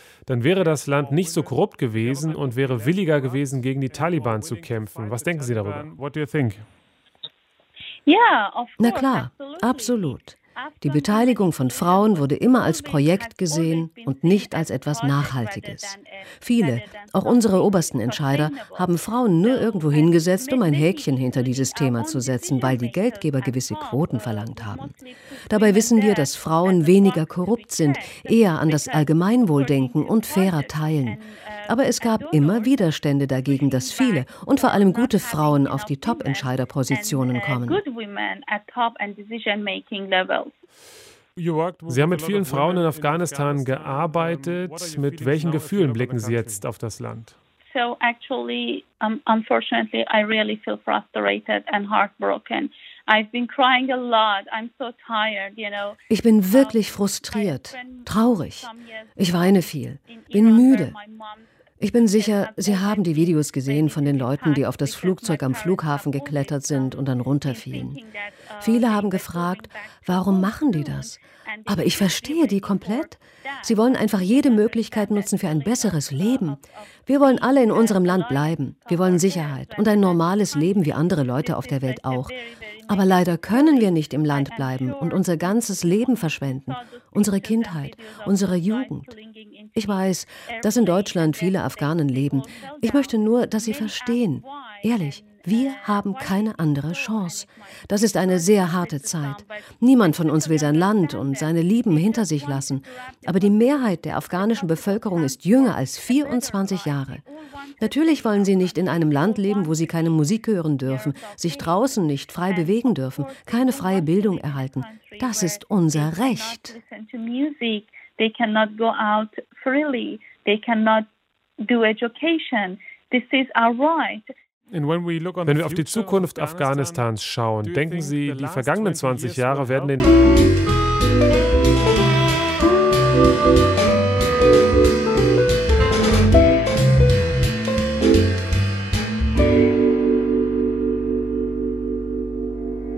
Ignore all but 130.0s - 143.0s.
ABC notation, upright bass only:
X:1
M:4/4
L:1/8
Q:"Swing" 1/4=187
K:G
V:1 name="Upright bass" clef=bass
B,,,2 F,,,2 E,,,2 ^G,,,2 | A,,,2 B,,,2 C,,2 E,,2 | D,,2 C,,2 (3E,, D,, C,, F,,2 | G,,2 (3E,, D,, B,,, F,,2 D,,2 |
B,,,2 A,,,2 G,,,2 F,,,2 | A,,,2 C,,2 (3G,, E,, C,, A,,2 | D,,2 F,,2 G,,2 A,,2 | G,,,8- |
G,,,8 |]